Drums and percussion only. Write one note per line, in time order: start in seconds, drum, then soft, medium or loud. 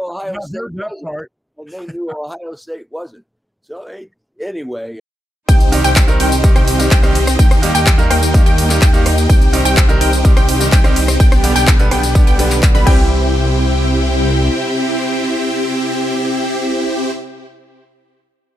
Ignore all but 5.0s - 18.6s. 5.49 kick loud
5.49 closed hi-hat medium
5.49 tambourine medium
5.61 closed hi-hat soft
5.61 tambourine soft
5.73 open hi-hat loud
5.84 tambourine medium
5.96 kick loud
5.96 clap loud
5.96 closed hi-hat medium
5.96 tambourine medium
6.08 closed hi-hat soft
6.08 tambourine soft
6.20 open hi-hat loud
6.32 closed hi-hat soft
6.32 tambourine medium
6.44 kick loud
6.44 closed hi-hat medium
6.44 tambourine medium
6.56 cross-stick medium
6.56 closed hi-hat soft
6.56 tambourine soft
6.68 open hi-hat loud
6.80 closed hi-hat soft
6.80 tambourine medium
6.91 kick loud
6.91 clap loud
6.91 closed hi-hat medium
6.91 tambourine medium
7.03 cross-stick medium
7.03 closed hi-hat soft
7.03 tambourine soft
7.15 open hi-hat loud
7.27 cross-stick medium
7.27 closed hi-hat soft
7.27 tambourine medium
7.39 kick loud
7.39 closed hi-hat medium
7.39 tambourine medium
7.51 cross-stick medium
7.51 closed hi-hat soft
7.51 tambourine soft
7.63 open hi-hat loud
7.75 closed hi-hat soft
7.75 tambourine medium
7.87 kick loud
7.87 clap loud
7.87 closed hi-hat medium
7.87 tambourine medium
7.99 closed hi-hat soft
7.99 tambourine soft
8.11 cross-stick medium
8.11 open hi-hat loud
8.23 closed hi-hat soft
8.23 tambourine medium
8.34 kick loud
8.34 closed hi-hat medium
8.34 tambourine medium
8.46 closed hi-hat soft
8.46 tambourine soft
8.58 open hi-hat loud
8.70 clap soft
8.70 closed hi-hat soft
8.70 tambourine medium
8.82 kick loud
8.82 clap loud
8.82 closed hi-hat medium
8.82 tambourine medium
8.94 closed hi-hat soft
8.94 tambourine soft
9.06 cross-stick medium
9.06 open hi-hat loud
9.18 closed hi-hat soft
9.18 tambourine medium
9.30 kick loud
9.30 closed hi-hat medium
9.30 tambourine medium
9.42 closed hi-hat soft
9.42 tambourine soft
9.53 open hi-hat loud
9.65 closed hi-hat soft
9.65 tambourine medium
9.77 kick loud
9.77 clap loud
9.77 closed hi-hat medium
9.77 tambourine medium
9.89 closed hi-hat soft
9.89 tambourine soft
10.01 open hi-hat loud
10.13 closed hi-hat soft
10.13 tambourine medium
10.25 kick loud
10.25 closed hi-hat medium
10.25 tambourine medium
10.37 cross-stick medium
10.37 closed hi-hat soft
10.37 tambourine soft
10.49 open hi-hat loud
10.61 closed hi-hat soft
10.61 tambourine medium
10.72 kick loud
10.72 clap loud
10.72 closed hi-hat medium
10.72 tambourine medium
10.84 cross-stick medium
10.84 closed hi-hat soft
10.84 tambourine soft
10.96 open hi-hat loud
11.08 cross-stick medium
11.08 closed hi-hat soft
11.08 tambourine medium
11.20 kick loud
11.20 closed hi-hat medium
11.20 tambourine medium
11.32 cross-stick medium
11.32 closed hi-hat soft
11.32 tambourine soft
11.44 open hi-hat loud
11.56 tambourine medium
11.67 kick loud
11.67 clap loud
11.67 closed hi-hat medium
11.67 tambourine medium
11.79 closed hi-hat soft
11.79 tambourine soft
11.91 cross-stick medium
11.91 open hi-hat loud
12.03 closed hi-hat soft
12.03 tambourine medium
12.15 kick loud
12.15 closed hi-hat medium
12.15 tambourine medium
12.27 closed hi-hat soft
12.27 tambourine soft
12.39 open hi-hat loud
12.51 clap soft
12.51 tambourine medium
12.63 kick loud
12.63 clap loud
12.63 closed hi-hat medium
12.63 tambourine medium
12.75 closed hi-hat soft
12.75 tambourine soft
12.87 kick loud
12.87 crash medium